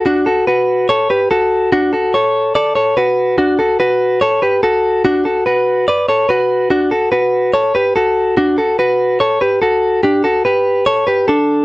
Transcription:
\new Staff \with { instrumentName = "Clean electric guitar" } { \time 4/4 \key d \major \tempo 4 = 144 <d' fis'>8 <fis' a'>8 <fis' b'>4 <a' cis''>8 <g' b'>8 <fis' a'>4 | <d' fis'>8 <fis' a'>8 <a' cis''>4 <a' d''>8 <a' cis''>8 <fis' b'>4 | <d' fis'>8 <fis' a'>8 <fis' b'>4 <a' cis''>8 <g' b'>8 <fis' a'>4 | <d' fis'>8 <fis' a'>8 <fis' b'>4 <b' d''>8 <a' cis''>8 <fis' b'>4 |
<d' fis'>8 <fis' a'>8 <fis' b'>4 <a' cis''>8 <g' b'>8 <fis' a'>4 | <d' fis'>8 <fis' a'>8 <fis' b'>4 <a' cis''>8 <g' b'>8 <fis' a'>4 | <d' g'>8 <fis' a'>8 <g' b'>4 <a' cis''>8 <g' b'>8 <d' a'>4 | }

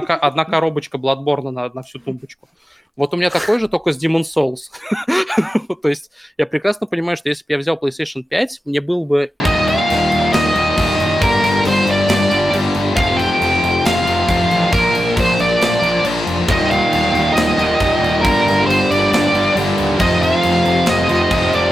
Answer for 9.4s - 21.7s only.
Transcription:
<<
  \new Staff \with { instrumentName = "Lead electric guitar" } { \time 4/4 \key ees \lydian \tempo 4 = 137 ees''8 f''4. ees''2 | bes'4 c''8 d''8 d''4 r4 | f''8 g''4. f''2 | bes'4 c''8 d''8 d''4 r4 |
ees''8 f''4. ees''2 | bes'4 c''8 d''8 d''4 r4 | ees''8 f''4. ees''4. d''8 | }
  \new Staff \with { instrumentName = "Distorted electric guitar" } { \clef bass \time 4/4 \key ees \lydian <ees, bes, ees g g'>2~ <ees, bes, ees g g'>8 <ees, bes, ees g g'>8 <ees, bes, ees g g'>4 | <g, d g bes d' g'>2~ <g, d g bes d' g'>8 <g, d g bes d' g'>8 <g, d g bes d' g'>4 | <f, c f a c' f'>2~ <f, c f a c' f'>8 <f, c f a c' f'>8 <f, c f a c' f'>4 | <bes, f bes d' f' bes'>2~ <bes, f bes d' f' bes'>8 <bes, f bes d' f' bes'>8 <bes, f bes d' f' bes'>4 |
<ees, bes, ees g g'>2~ <ees, bes, ees g g'>8 <ees, bes, ees g g'>8 <ees, bes, ees g g'>4 | <g, d g bes d' g'>2~ <g, d g bes d' g'>8 <g, d g bes d' g'>8 <g, d g bes d' g'>4 | <f, c f a c' f'>2~ <f, c f a c' f'>8 <f, c f a c' f'>8 <f, c f a c' f'>4 | }
  \new Staff \with { instrumentName = "Distorted electric guitar" } { \clef bass \time 4/4 \key ees \lydian <ees, bes, ees>2~ <ees, bes, ees>8 <ees, bes, ees>8 <ees, bes, ees>4 | <g, d g>2~ <g, d g>8 <g, d g>8 <g, d g>4 | <f, c f>2~ <f, c f>8 <f, c f>8 <f, c f>4 | <bes, f bes>2~ <bes, f bes>8 <bes, f bes>8 <bes, f bes>4 |
<ees, bes, ees>2~ <ees, bes, ees>8 <ees, bes, ees>8 <ees, bes, ees>4 | <g, d g>2~ <g, d g>8 <g, d g>8 <g, d g>4 | <f, c f>2~ <f, c f>8 <f, c f>8 <f, c f>4 | }
  \new Staff \with { instrumentName = "Distorted electric guitar" } { \clef bass \time 4/4 \key ees \lydian r1 | r1 | r1 | r1 |
<ees, bes, ees>2~ <ees, bes, ees>8 <ees, bes, ees>8 <ees, bes, ees>4 | <g, d g>2~ <g, d g>8 <g, d g>8 <g, d g>4 | <f, c f>2~ <f, c f>8 <f, c f>8 <f, c f>4 | }
  \new Staff \with { instrumentName = "Picked electric bass" } { \clef bass \time 4/4 \key ees \lydian ees,,4 ees,,8 ees,,8 ees,,8 ees,,8 ees,,8 fis,,8 | g,,8 g,,8 g,,8 g,,8 g,,8 g,,8 g,,8 g,,8 | f,,4 f,,8 f,,8 f,,8 f,,8 f,,8 a,,8 | bes,,8 bes,,8 bes,,8 bes,,8 bes,,8 bes,,8 bes,,8 f,,8 |
ees,,4 ees,,8 ees,,8 ees,,8 ees,,8 ees,,8 ees,,8 | g,,8 g,,8 g,,8 g,,8 g,,8 g,,8 g,,8 ees,,8 | f,,4 f,,8 f,,8 f,,8 f,,8 f,,8 f,,8 | }
  \new DrumStaff \with { instrumentName = "Drums" } \drummode { \time 4/4 <cymc bd>8 cymc8 <cymc sn>8 cymc8 <cymc sn>8 cymc8 <cymc bd>8 cymc8 | <cymc bd>8 <cymc sn>8 cymc8 cymc8 <cymc sn>8 cymc8 cymc8 cymc8 | <cymc bd>8 cymc8 cymc8 cymc8 <cymc sn>8 cymc8 <cymc bd>8 cymc8 | <cymc bd>8 cymc8 <cymc bd>8 cymc8 <cymc sn>8 cymc8 cymc8 cymc8 |
<cymc bd>8 cymc8 cymc8 cymc8 <cymc sn>8 cymc8 <cymc bd>8 cymc8 | <cymc bd>8 <cymc sn>8 cymc8 cymc8 <cymc sn>8 cymc8 cymc8 cymc8 | <cymc bd>8 cymc8 cymc8 cymc8 <cymc sn>8 cymc8 <cymc bd>8 cymc8 | }
>>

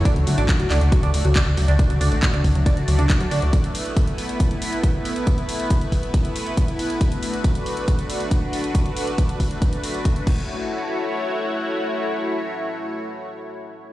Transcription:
<<
  \new Staff \with { instrumentName = "Analog synth pad" } { \time 4/4 \key fis \minor \tempo 4 = 138 <a d' fis' d''>8 <a d' fis' d''>8 <a d' fis' d''>16 <a d' fis' d''>8 <a d' fis' d''>16 <a d' fis' d''>8 <a d' fis' d''>8 <a d' fis' d''>16 <a d' fis' d''>8 <a d' fis' d''>16 | <a d' fis' d''>8 <a d' fis' d''>8 <a d' fis' d''>16 <a d' fis' d''>8 <a d' fis' d''>16 <a d' fis' d''>8 <a d' fis' d''>8 <a d' fis' d''>16 <a d' fis' d''>8 <a d' fis' d''>16 | <a b e' b'>8 <a b e' b'>8 <a b e' b'>16 <a b e' b'>8 <a b e' b'>16 <a b e' b'>8 <a b e' b'>8 <a b e' b'>16 <a b e' b'>8 <a b e' b'>16 | <a b e' b'>8 <a b e' b'>8 <a b e' b'>16 <a b e' b'>8 <a b e' b'>16 <a b e' b'>8 <a b e' b'>8 <a b e' b'>16 <a b e' b'>8 <a b e' b'>16 |
<a d' fis' b'>8 <a d' fis' b'>8 <a d' fis' b'>16 <a d' fis' b'>8 <a d' fis' b'>16 <a d' fis' b'>8 <a d' fis' b'>8 <a d' fis' b'>16 <a d' fis' b'>8 <a d' fis' b'>16 | <a d' fis' b'>8 <a d' fis' b'>8 <a d' fis' b'>16 <a d' fis' b'>8 <a d' fis' b'>16 <a d' fis' b'>8 <a d' fis' b'>8 <a d' fis' b'>16 <a d' fis' b'>16 <a e' fis' cis''>8~ | <a e' fis' cis''>1~ | <a e' fis' cis''>1 | }
  \new Staff \with { instrumentName = "Synth arpeggio sound" } { \time 4/4 \key fis \minor d'16 r16 fis16 d'16 r16 fis16 d'16 r16 fis16 d'16 r16 fis16 d'16 r16 fis16 d'16 | r16 fis16 d'16 r16 fis16 d'16 r16 fis16 d'16 r16 fis16 d'16 r16 fis16 d'16 r16 | r1 | r1 |
r1 | r1 | r1 | r1 | }
  \new Staff \with { instrumentName = "Analog synth bass" } { \clef bass \time 4/4 \key fis \minor r16 d,16 d,16 a,,16 r16 d,16 d,16 d,16 r16 d,16 d,16 d,16 r16 d,16 d,16 d,16 | r16 d,16 d,16 a,,16 r16 d,16 d,16 d,16 r16 d,16 d,16 d,16 r16 d,16 d,16 d,16 | r1 | r1 |
r1 | r1 | r1 | r1 | }
  \new DrumStaff \with { instrumentName = "Drums" } \drummode { \time 4/4 <hh bd>16 hh16 hho16 hh16 <hc hh bd>16 hh16 <hc hho>16 hh16 <hh bd>16 hh16 hho16 hh16 <hc hh bd>8 hho16 hh16 | <hh bd>16 hh16 hho16 hh16 <hc hh bd>16 hh16 <hho bd>16 hh16 <hh bd>16 hh16 hho16 hh16 <hc hh bd>16 hh16 hho16 hh16 | <hh bd>16 hh16 hho8 <hh bd>16 hh16 hho16 hh16 <hh bd>16 hh16 hho16 hh16 <hh bd>8 hho16 hh16 | <hh bd>16 hh16 hho16 hh16 <hh bd>16 hh16 <hho bd>16 hh16 <hh bd>16 hh16 hho16 hh16 <hh bd>16 hh16 hho16 hh16 |
<hh bd>16 hh16 hho16 hh16 <hh bd>16 hh16 hho16 hh16 <hh bd>16 hh16 hho16 hh16 <hh bd>8 hho16 hh16 | <hh bd>16 hh16 hho16 hh16 <hh bd>16 hh16 <hho bd>16 hh16 <hh bd>16 hh16 hho16 hh16 <hh bd>16 hh16 <cymc bd>8 | r4 r4 r4 r4 | r4 r4 r4 r4 | }
>>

